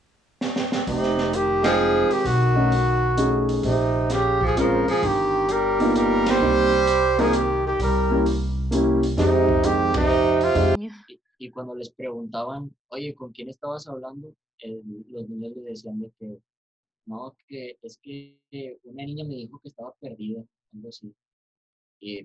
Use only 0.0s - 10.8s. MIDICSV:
0, 0, Header, 1, 7, 480
1, 0, Start_track
1, 0, Key_signature, -4, "minor"
1, 0, Tempo, 461538
1, 898, Time_signature, 3, 2, 24, 8
1, 11184, End_track
2, 0, Start_track
2, 0, Title_t, "Trumpet"
2, 0, Program_c, 0, 56
2, 921, Note_on_c, 0, 63, 78
2, 1409, Note_on_c, 0, 67, 88
2, 1424, Note_off_c, 0, 63, 0
2, 1714, Note_off_c, 0, 67, 0
2, 1720, Note_on_c, 0, 68, 92
2, 2209, Note_on_c, 0, 67, 92
2, 2225, Note_off_c, 0, 68, 0
2, 2356, Note_on_c, 0, 66, 81
2, 2371, Note_off_c, 0, 67, 0
2, 3633, Note_off_c, 0, 66, 0
2, 3813, Note_on_c, 0, 63, 70
2, 4293, Note_on_c, 0, 67, 82
2, 4309, Note_off_c, 0, 63, 0
2, 4602, Note_off_c, 0, 67, 0
2, 4646, Note_on_c, 0, 68, 78
2, 4764, Note_off_c, 0, 68, 0
2, 4782, Note_on_c, 0, 70, 72
2, 5065, Note_off_c, 0, 70, 0
2, 5104, Note_on_c, 0, 68, 86
2, 5270, Note_on_c, 0, 67, 80
2, 5286, Note_off_c, 0, 68, 0
2, 5739, Note_on_c, 0, 70, 88
2, 5755, Note_off_c, 0, 67, 0
2, 6201, Note_off_c, 0, 70, 0
2, 6225, Note_on_c, 0, 70, 88
2, 6554, Note_on_c, 0, 72, 106
2, 6569, Note_off_c, 0, 70, 0
2, 7491, Note_on_c, 0, 68, 88
2, 7507, Note_off_c, 0, 72, 0
2, 7654, Note_on_c, 0, 67, 79
2, 7669, Note_off_c, 0, 68, 0
2, 7962, Note_off_c, 0, 67, 0
2, 7980, Note_on_c, 0, 67, 82
2, 8109, Note_off_c, 0, 67, 0
2, 8146, Note_on_c, 0, 70, 81
2, 8572, Note_off_c, 0, 70, 0
2, 9551, Note_on_c, 0, 63, 85
2, 10041, Note_on_c, 0, 67, 101
2, 10056, Note_off_c, 0, 63, 0
2, 10355, Note_off_c, 0, 67, 0
2, 10369, Note_on_c, 0, 63, 87
2, 10856, Note_on_c, 0, 65, 86
2, 10871, Note_off_c, 0, 63, 0
2, 11184, Note_off_c, 0, 65, 0
2, 11184, End_track
3, 0, Start_track
3, 0, Title_t, "Upright piano"
3, 0, Program_c, 1, 0
3, 1689, Note_on_c, 1, 56, 63
3, 1695, Note_on_c, 1, 60, 63
3, 1703, Note_on_c, 1, 79, 71
3, 1707, Note_on_c, 1, 63, 63
3, 2302, Note_off_c, 1, 56, 0
3, 2305, Note_off_c, 1, 60, 0
3, 2309, Note_off_c, 1, 79, 0
3, 2311, Note_off_c, 1, 63, 0
3, 2642, Note_on_c, 1, 57, 58
3, 2651, Note_on_c, 1, 61, 56
3, 2658, Note_on_c, 1, 63, 53
3, 2662, Note_on_c, 1, 66, 62
3, 2794, Note_off_c, 1, 57, 0
3, 2798, Note_off_c, 1, 61, 0
3, 2802, Note_off_c, 1, 63, 0
3, 2804, Note_off_c, 1, 66, 0
3, 3292, Note_on_c, 1, 57, 56
3, 3297, Note_on_c, 1, 61, 52
3, 3300, Note_on_c, 1, 63, 51
3, 3311, Note_on_c, 1, 68, 61
3, 3777, Note_off_c, 1, 57, 0
3, 3780, Note_off_c, 1, 61, 0
3, 3781, Note_off_c, 1, 63, 0
3, 3787, Note_off_c, 1, 68, 0
3, 4740, Note_on_c, 1, 56, 63
3, 4741, Note_on_c, 1, 60, 59
3, 4746, Note_on_c, 1, 61, 57
3, 4750, Note_on_c, 1, 65, 69
3, 5033, Note_off_c, 1, 56, 0
3, 5033, Note_off_c, 1, 60, 0
3, 5036, Note_off_c, 1, 61, 0
3, 5038, Note_off_c, 1, 65, 0
3, 6028, Note_on_c, 1, 58, 72
3, 6038, Note_on_c, 1, 59, 61
3, 6039, Note_on_c, 1, 63, 62
3, 6048, Note_on_c, 1, 65, 75
3, 6633, Note_off_c, 1, 58, 0
3, 6637, Note_off_c, 1, 59, 0
3, 6637, Note_off_c, 1, 63, 0
3, 6642, Note_off_c, 1, 65, 0
3, 6669, Note_on_c, 1, 58, 52
3, 6670, Note_on_c, 1, 60, 48
3, 6678, Note_on_c, 1, 63, 48
3, 6683, Note_on_c, 1, 67, 57
3, 6957, Note_off_c, 1, 58, 0
3, 6958, Note_off_c, 1, 60, 0
3, 6962, Note_off_c, 1, 63, 0
3, 6965, Note_off_c, 1, 67, 0
3, 7470, Note_on_c, 1, 58, 70
3, 7475, Note_on_c, 1, 60, 69
3, 7481, Note_on_c, 1, 63, 65
3, 7481, Note_on_c, 1, 70, 83
3, 7609, Note_off_c, 1, 58, 0
3, 7611, Note_off_c, 1, 60, 0
3, 7614, Note_off_c, 1, 63, 0
3, 7614, Note_off_c, 1, 70, 0
3, 8428, Note_on_c, 1, 58, 53
3, 8430, Note_on_c, 1, 61, 50
3, 8439, Note_on_c, 1, 67, 62
3, 8440, Note_on_c, 1, 64, 47
3, 8568, Note_off_c, 1, 58, 0
3, 8569, Note_off_c, 1, 61, 0
3, 8573, Note_off_c, 1, 64, 0
3, 8573, Note_off_c, 1, 67, 0
3, 9058, Note_on_c, 1, 58, 62
3, 9073, Note_on_c, 1, 61, 58
3, 9073, Note_on_c, 1, 64, 59
3, 9078, Note_on_c, 1, 67, 65
3, 9351, Note_off_c, 1, 58, 0
3, 9359, Note_off_c, 1, 61, 0
3, 9359, Note_off_c, 1, 64, 0
3, 9362, Note_off_c, 1, 67, 0
3, 9534, Note_on_c, 1, 56, 59
3, 9541, Note_on_c, 1, 60, 53
3, 9545, Note_on_c, 1, 63, 57
3, 9546, Note_on_c, 1, 67, 66
3, 9829, Note_off_c, 1, 56, 0
3, 9833, Note_off_c, 1, 60, 0
3, 9835, Note_off_c, 1, 63, 0
3, 9835, Note_off_c, 1, 67, 0
3, 10014, Note_on_c, 1, 56, 59
3, 10024, Note_on_c, 1, 60, 51
3, 10028, Note_on_c, 1, 63, 52
3, 10034, Note_on_c, 1, 67, 70
3, 10309, Note_off_c, 1, 56, 0
3, 10314, Note_off_c, 1, 60, 0
3, 10316, Note_off_c, 1, 63, 0
3, 10319, Note_off_c, 1, 67, 0
3, 10968, Note_on_c, 1, 56, 60
3, 10975, Note_on_c, 1, 60, 52
3, 10978, Note_on_c, 1, 63, 55
3, 10982, Note_on_c, 1, 67, 64
3, 11184, Note_off_c, 1, 56, 0
3, 11184, Note_off_c, 1, 60, 0
3, 11184, Note_off_c, 1, 63, 0
3, 11184, Note_off_c, 1, 67, 0
3, 11184, End_track
4, 0, Start_track
4, 0, Title_t, "Tenor saxophone"
4, 0, Program_c, 2, 66
4, 907, Note_on_c, 2, 48, 71
4, 1390, Note_on_c, 2, 51, 78
4, 1406, Note_off_c, 2, 48, 0
4, 1702, Note_off_c, 2, 51, 0
4, 1708, Note_on_c, 2, 53, 88
4, 2191, Note_on_c, 2, 51, 74
4, 2206, Note_off_c, 2, 53, 0
4, 2354, Note_off_c, 2, 51, 0
4, 2354, Note_on_c, 2, 51, 72
4, 3632, Note_off_c, 2, 51, 0
4, 3782, Note_on_c, 2, 48, 64
4, 4276, Note_on_c, 2, 49, 71
4, 4291, Note_off_c, 2, 48, 0
4, 4593, Note_off_c, 2, 49, 0
4, 4602, Note_on_c, 2, 53, 70
4, 4740, Note_off_c, 2, 53, 0
4, 4751, Note_on_c, 2, 53, 76
4, 5049, Note_off_c, 2, 53, 0
4, 5076, Note_on_c, 2, 53, 75
4, 5232, Note_on_c, 2, 51, 69
4, 5247, Note_off_c, 2, 53, 0
4, 5710, Note_on_c, 2, 55, 83
4, 5725, Note_off_c, 2, 51, 0
4, 6182, Note_off_c, 2, 55, 0
4, 6189, Note_on_c, 2, 55, 77
4, 6515, Note_off_c, 2, 55, 0
4, 6515, Note_on_c, 2, 55, 93
4, 7478, Note_on_c, 2, 53, 77
4, 7493, Note_off_c, 2, 55, 0
4, 7626, Note_on_c, 2, 51, 75
4, 7641, Note_off_c, 2, 53, 0
4, 7948, Note_off_c, 2, 51, 0
4, 7968, Note_on_c, 2, 51, 70
4, 8103, Note_off_c, 2, 51, 0
4, 8123, Note_on_c, 2, 55, 65
4, 8560, Note_off_c, 2, 55, 0
4, 9551, Note_on_c, 2, 48, 74
4, 10040, Note_on_c, 2, 51, 85
4, 10056, Note_off_c, 2, 48, 0
4, 10355, Note_off_c, 2, 51, 0
4, 10363, Note_on_c, 2, 48, 79
4, 10841, Note_off_c, 2, 48, 0
4, 10841, Note_on_c, 2, 48, 73
4, 11184, Note_off_c, 2, 48, 0
4, 11184, End_track
5, 0, Start_track
5, 0, Title_t, "Upright bass"
5, 0, Program_c, 3, 32
5, 906, Note_on_c, 3, 29, 81
5, 2146, Note_off_c, 3, 29, 0
5, 2334, Note_on_c, 3, 35, 86
5, 3737, Note_off_c, 3, 35, 0
5, 3778, Note_on_c, 3, 34, 85
5, 5023, Note_off_c, 3, 34, 0
5, 5223, Note_on_c, 3, 31, 88
5, 6621, Note_off_c, 3, 31, 0
5, 6658, Note_on_c, 3, 36, 78
5, 8059, Note_off_c, 3, 36, 0
5, 8105, Note_on_c, 3, 36, 86
5, 9501, Note_off_c, 3, 36, 0
5, 9535, Note_on_c, 3, 41, 80
5, 10936, Note_off_c, 3, 41, 0
5, 10972, Note_on_c, 3, 41, 88
5, 11184, Note_off_c, 3, 41, 0
5, 11184, End_track
6, 0, Start_track
6, 0, Title_t, "Muted upright bass strokes"
6, 2179, Note_on_c, 9, 29, 33
6, 2283, Note_off_c, 9, 29, 0
6, 5070, Note_on_c, 9, 29, 33
6, 5174, Note_off_c, 9, 29, 0
6, 11184, End_track
7, 0, Start_track
7, 0, Title_t, "Drums"
7, 427, Note_on_c, 9, 38, 59
7, 531, Note_off_c, 9, 38, 0
7, 581, Note_on_c, 9, 38, 74
7, 685, Note_off_c, 9, 38, 0
7, 748, Note_on_c, 9, 38, 85
7, 852, Note_off_c, 9, 38, 0
7, 904, Note_on_c, 9, 36, 32
7, 907, Note_on_c, 9, 46, 42
7, 1008, Note_off_c, 9, 36, 0
7, 1011, Note_off_c, 9, 46, 0
7, 1069, Note_on_c, 9, 38, 31
7, 1173, Note_off_c, 9, 38, 0
7, 1226, Note_on_c, 9, 38, 41
7, 1330, Note_off_c, 9, 38, 0
7, 1387, Note_on_c, 9, 42, 50
7, 1491, Note_off_c, 9, 42, 0
7, 1708, Note_on_c, 9, 38, 68
7, 1708, Note_on_c, 9, 51, 63
7, 1812, Note_off_c, 9, 38, 0
7, 1812, Note_off_c, 9, 51, 0
7, 2192, Note_on_c, 9, 46, 35
7, 2296, Note_off_c, 9, 46, 0
7, 2341, Note_on_c, 9, 36, 32
7, 2346, Note_on_c, 9, 46, 43
7, 2445, Note_off_c, 9, 36, 0
7, 2450, Note_off_c, 9, 46, 0
7, 2828, Note_on_c, 9, 46, 40
7, 2932, Note_off_c, 9, 46, 0
7, 3303, Note_on_c, 9, 42, 50
7, 3407, Note_off_c, 9, 42, 0
7, 3628, Note_on_c, 9, 46, 39
7, 3732, Note_off_c, 9, 46, 0
7, 3779, Note_on_c, 9, 46, 43
7, 3780, Note_on_c, 9, 36, 33
7, 3883, Note_off_c, 9, 46, 0
7, 3884, Note_off_c, 9, 36, 0
7, 4261, Note_on_c, 9, 38, 36
7, 4261, Note_on_c, 9, 42, 46
7, 4365, Note_off_c, 9, 38, 0
7, 4365, Note_off_c, 9, 42, 0
7, 4588, Note_on_c, 9, 36, 49
7, 4692, Note_off_c, 9, 36, 0
7, 4753, Note_on_c, 9, 42, 45
7, 4857, Note_off_c, 9, 42, 0
7, 5077, Note_on_c, 9, 46, 35
7, 5181, Note_off_c, 9, 46, 0
7, 5228, Note_on_c, 9, 36, 31
7, 5230, Note_on_c, 9, 46, 44
7, 5332, Note_off_c, 9, 36, 0
7, 5334, Note_off_c, 9, 46, 0
7, 5706, Note_on_c, 9, 42, 50
7, 5810, Note_off_c, 9, 42, 0
7, 6033, Note_on_c, 9, 46, 37
7, 6137, Note_off_c, 9, 46, 0
7, 6193, Note_on_c, 9, 42, 48
7, 6297, Note_off_c, 9, 42, 0
7, 6514, Note_on_c, 9, 38, 75
7, 6514, Note_on_c, 9, 51, 65
7, 6618, Note_off_c, 9, 38, 0
7, 6618, Note_off_c, 9, 51, 0
7, 7148, Note_on_c, 9, 42, 49
7, 7252, Note_off_c, 9, 42, 0
7, 7474, Note_on_c, 9, 46, 35
7, 7578, Note_off_c, 9, 46, 0
7, 7625, Note_on_c, 9, 42, 49
7, 7729, Note_off_c, 9, 42, 0
7, 8107, Note_on_c, 9, 36, 31
7, 8109, Note_on_c, 9, 46, 46
7, 8211, Note_off_c, 9, 36, 0
7, 8213, Note_off_c, 9, 46, 0
7, 8592, Note_on_c, 9, 46, 41
7, 8696, Note_off_c, 9, 46, 0
7, 9070, Note_on_c, 9, 42, 50
7, 9174, Note_off_c, 9, 42, 0
7, 9393, Note_on_c, 9, 46, 39
7, 9497, Note_off_c, 9, 46, 0
7, 9542, Note_on_c, 9, 36, 33
7, 9546, Note_on_c, 9, 38, 39
7, 9546, Note_on_c, 9, 46, 41
7, 9646, Note_off_c, 9, 36, 0
7, 9650, Note_off_c, 9, 38, 0
7, 9650, Note_off_c, 9, 46, 0
7, 9865, Note_on_c, 9, 36, 57
7, 9969, Note_off_c, 9, 36, 0
7, 10021, Note_on_c, 9, 42, 50
7, 10125, Note_off_c, 9, 42, 0
7, 10340, Note_on_c, 9, 51, 70
7, 10343, Note_on_c, 9, 36, 80
7, 10444, Note_off_c, 9, 51, 0
7, 10447, Note_off_c, 9, 36, 0
7, 10824, Note_on_c, 9, 46, 36
7, 10928, Note_off_c, 9, 46, 0
7, 10975, Note_on_c, 9, 46, 43
7, 10977, Note_on_c, 9, 36, 34
7, 11079, Note_off_c, 9, 46, 0
7, 11081, Note_off_c, 9, 36, 0
7, 11184, End_track
0, 0, End_of_file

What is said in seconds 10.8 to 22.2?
miedo. Y, y cuando les preguntaban, oye, ¿con quién estabas hablando? El- los niños les decían de que, no, que es que una niña me dijo que estaba perdida, algo así. Y